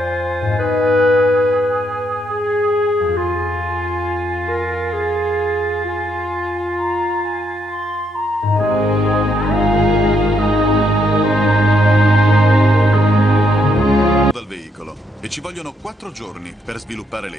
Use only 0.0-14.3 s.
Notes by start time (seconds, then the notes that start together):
Already playing: F2 C4 F4 G#4 C5 G#5
0.41 G#2
0.46 B3
0.51 D#4
0.55 G#4 B4
0.59 G#4
2.30 G#4
3.00 F2
3.05 C4
3.09 F4
3.14 F4 G#4
3.18 F4 G#5
4.49 A#4
4.93 G#4 G#5
5.85 F4 G#5
6.78 A#5
7.25 G#5
7.70 C6
8.15 A#5
8.42 G#2
8.47 C4
8.52 D#4
8.56 G#1 G#2 C3 G#3 C4 D#4 G#4
8.60 G#5
8.81 D#3
9.04 G#3
9.28 C4
9.51 G#3 F4 G#4 F5
9.73 D#3
9.95 C3
10.17 D#3
10.38 G#3 D#4 G#4 D#5 G#5
10.59 C4
10.81 G#3
11.02 D#3
11.24 C3 C4 D#4 C5 G#5
11.46 D#3
11.67 G#3
11.87 C4
12.10 G#3
12.30 D#3
12.52 C3
12.73 D#3
12.93 G#3 C4 D#4 G#4 G#5
13.16 C4
13.37 G#3
13.58 D#3
13.62 C#3
13.66 C#4
13.71 F4
13.76 C#2 C#3 G#3 C#4 G#4 G#5
13.80 C#2 G#3 F4 G#4
14.02 F3
14.25 G#3